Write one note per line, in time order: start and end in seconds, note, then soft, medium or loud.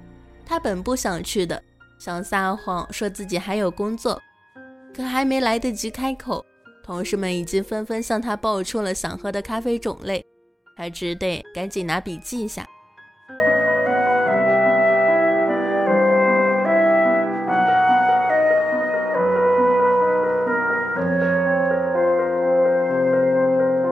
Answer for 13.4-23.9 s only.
13.40 14.23 A1 medium
13.40 13.86 B3 soft
13.40 13.67 B4 medium
13.40 13.88 D#5 medium
13.47 13.79 C#4 medium
13.67 14.00 B4 soft
13.86 14.19 B3 soft
13.86 14.29 F#5 medium
14.07 14.27 B4 soft
14.26 15.83 C2 medium
14.26 15.47 E5 medium
14.46 14.79 G4 soft
14.66 14.99 B3 soft
14.87 15.20 G4 medium
15.08 15.40 E4 medium
15.28 15.60 G4 soft
15.48 15.80 B3 soft
15.48 15.88 D5 medium
15.67 15.99 G4 soft
15.87 16.19 G2 soft
15.87 16.67 C5 medium
16.08 16.39 G4 medium
16.27 16.59 B3 soft
16.46 16.78 G4 soft
16.65 16.99 E4 medium
16.65 17.20 E5 medium
16.86 17.19 G4 soft
17.05 17.39 B3 soft
17.26 17.48 G4 soft
17.47 19.11 B1 medium
17.47 18.31 F#5 medium
17.68 18.02 A#4 soft
17.89 18.22 B3 soft
18.09 18.43 A#4 soft
18.30 18.64 D#4 soft
18.30 19.16 D#5 medium
18.50 18.85 A#4 soft
18.72 19.06 B3 soft
18.94 19.28 A#4 soft
19.15 19.49 F#2 soft
19.15 20.49 B4 medium
19.36 19.70 A#4 soft
19.58 19.92 B3 soft
19.79 20.15 A#4 soft
20.01 20.37 D#4 soft
20.23 20.61 A#4 soft
20.46 20.85 B3 soft
20.46 20.98 A#4 medium
20.70 20.95 A#4 soft
20.95 22.86 F2 soft
20.95 21.97 C#5 medium
21.21 21.61 A#4 soft
21.46 21.86 C4 soft
21.71 22.10 A#4 soft
21.95 22.33 F4 soft
21.95 23.91 C5 medium
22.19 22.57 A#4 soft
22.42 22.80 C4 soft
22.65 23.04 A#4 soft
22.89 23.27 C3 soft
23.13 23.51 A#4 soft
23.36 23.74 C4 soft
23.59 23.91 A#4 soft
23.84 23.91 F4 soft